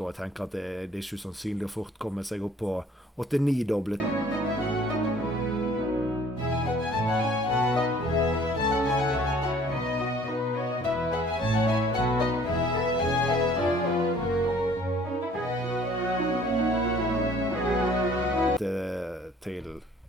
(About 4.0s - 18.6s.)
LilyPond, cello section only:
\new Staff \with { instrumentName = "Cello section" } { \time 2/4 \key e \major \tempo 4 = 108 cis'8 dis'16 e'16 fis'8 dis'16 cis'16 | b4 r4 | e,4 a,4 | b,4 e,4 |
cis4 cis4 | b,4 b,4 | e,4 a,4 | b,4 e,4 |
\key b \major e,4 f,4 | fis,4 fis,8 cis'8 | gis'8 fis'4 dis'16 b16 | cis'16 dis'16 e'16 fis'16 e'16 dis'16 cis'8 |
gis'8 fis'4 e'16 cis'16 | }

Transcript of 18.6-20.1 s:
til, til